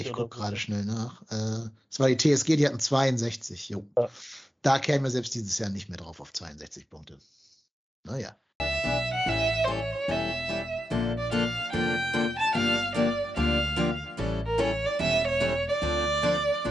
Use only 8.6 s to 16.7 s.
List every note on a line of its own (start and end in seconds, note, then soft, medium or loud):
8.60 8.79 C#2 medium
8.60 9.12 E5 medium
8.84 9.20 B1 medium
8.84 8.95 E3 medium
8.84 8.96 B3 medium
8.84 8.96 D4 medium
8.84 8.96 G#4 medium
9.14 9.30 F#5 medium
9.26 9.92 A1 medium
9.26 9.47 E3 medium
9.26 9.48 G3 medium
9.26 9.48 C#4 medium
9.26 9.48 E4 medium
9.26 9.48 A4 medium
9.26 9.66 E5 loud
9.64 9.78 E3 medium
9.64 9.79 G3 medium
9.64 9.79 C#4 medium
9.64 9.78 E4 medium
9.64 9.73 C5 medium
9.68 9.79 A4 medium
9.68 10.13 C#5 medium
10.08 10.74 E1 medium
10.08 10.29 E3 medium
10.08 10.29 G3 medium
10.08 10.30 C#4 medium
10.08 10.30 E4 medium
10.08 10.30 A4 medium
10.08 10.76 E5 medium
10.49 10.60 E3 medium
10.49 10.60 G3 medium
10.49 10.60 C#4 medium
10.49 10.61 E4 medium
10.49 10.61 A4 medium
10.90 11.56 A#1 medium
10.90 11.11 D3 medium
10.90 11.12 F3 medium
10.90 11.12 A#3 medium
10.90 11.12 D4 medium
10.90 11.12 A4 medium
11.18 11.31 D5 medium
11.31 11.42 D3 medium
11.31 11.43 F3 medium
11.31 11.43 A#3 medium
11.31 11.43 D4 medium
11.31 11.43 A4 medium
11.31 11.71 F5 medium
11.72 12.39 F1 medium
11.72 11.93 D3 medium
11.72 11.94 F3 medium
11.72 11.94 A#3 medium
11.72 11.94 D4 medium
11.72 11.94 A4 medium
11.72 12.35 G5 medium
12.13 12.24 D3 medium
12.13 12.25 F3 medium
12.13 12.25 A#3 medium
12.13 12.25 D4 medium
12.13 12.25 A4 medium
12.39 12.54 A5 medium
12.54 13.21 G1 medium
12.54 12.76 D3 medium
12.54 12.75 F3 medium
12.54 12.76 A#3 medium
12.54 12.76 D4 medium
12.54 12.76 G4 medium
12.54 12.93 F5 loud
12.95 13.07 D3 medium
12.95 13.07 F3 medium
12.95 13.07 A#3 medium
12.95 13.07 D4 medium
12.95 13.07 G4 medium
12.95 13.34 D5 medium
13.36 14.03 D2 medium
13.36 13.58 D3 medium
13.36 13.58 F3 medium
13.36 13.58 A#3 medium
13.36 13.58 D4 medium
13.36 13.58 G4 medium
13.36 14.00 F5 medium
13.77 13.89 D3 medium
13.77 13.89 F3 medium
13.77 13.89 A#3 medium
13.77 13.89 D4 medium
13.77 13.89 G4 medium
14.18 14.84 A1 medium
14.18 14.39 E3 medium
14.18 14.39 G3 medium
14.18 14.39 C#4 medium
14.18 14.40 E4 medium
14.18 14.40 A4 medium
14.46 14.61 A#4 medium
14.58 14.70 E3 medium
14.58 14.70 G3 medium
14.58 14.70 C#4 medium
14.58 14.70 E4 medium
14.58 14.71 A4 medium
14.58 14.88 C#5 medium
14.86 15.01 D5 medium
15.00 15.66 E1 medium
15.00 15.21 E3 medium
15.00 15.21 G3 medium
15.00 15.22 C#4 medium
15.00 15.22 E4 medium
15.00 15.22 A4 medium
15.00 15.25 E5 loud
15.28 15.65 C#5 medium
15.40 15.52 E3 medium
15.40 15.52 G3 medium
15.40 15.53 C#4 medium
15.40 15.53 E4 medium
15.40 15.53 A4 medium
15.69 16.71 D5 medium
15.81 16.48 D2 medium
15.81 16.03 D3 medium
15.81 16.03 F3 medium
15.81 16.04 C4 medium
15.81 16.04 D4 medium
15.81 16.04 A4 medium
16.23 16.35 D3 medium
16.23 16.35 F3 medium
16.23 16.35 C4 medium
16.23 16.35 D4 loud
16.23 16.35 A4 loud
16.64 16.71 A1 medium
16.64 16.71 D3 medium
16.64 16.71 F3 medium
16.64 16.71 C4 medium
16.64 16.71 D4 medium
16.64 16.71 A4 medium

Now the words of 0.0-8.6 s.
Ich oder guck so. gerade schnell nach. Äh, Es war die TSG, die hatten 62. Jo. Ja. Da kämen wir selbst dieses Jahr nicht mehr drauf auf 62 Punkte. Naja.